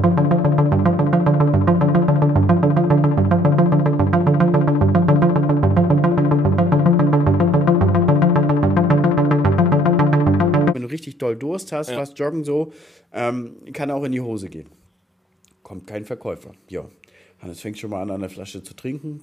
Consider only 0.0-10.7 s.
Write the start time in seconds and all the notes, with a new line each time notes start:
0.04 F3
0.17 D3
0.31 F3
0.45 D3
0.58 D3
0.72 G2
0.86 F3
0.99 D3
1.13 F3
1.26 D3
1.40 D3
1.54 G2
1.67 F3
1.81 D3
1.95 F3
2.08 D3
2.22 D3
2.36 G2
2.49 F3
2.63 D3
2.77 F3
2.90 D3
3.04 D3
3.18 G2
3.31 F3
3.45 D3
3.58 F3
3.72 D3
3.86 D3
3.99 G2
4.13 F3
4.27 D3
4.40 F3
4.54 D3
4.68 D3
4.81 G2
4.95 F3
5.08 D3
5.22 F3
5.36 D3
5.49 D3
5.63 G2
5.77 F3
5.90 D3
6.04 F3
6.18 D3
6.31 D3
6.45 G2
6.58 F3
6.72 D3
6.86 F3
6.99 D3
7.13 D3
7.27 G2
7.40 F3
7.54 D3
7.67 F3
7.81 G2
7.95 F3
8.08 D3
8.22 F3
8.36 D3
8.49 D3
8.63 G2
8.77 F3
8.90 D3
9.04 F3
9.18 D3
9.31 D3
9.45 G2
9.58 F3
9.72 D3
9.85 F3
9.99 D3
10.13 D3
10.26 G2
10.40 F3
10.54 D3
10.67 F3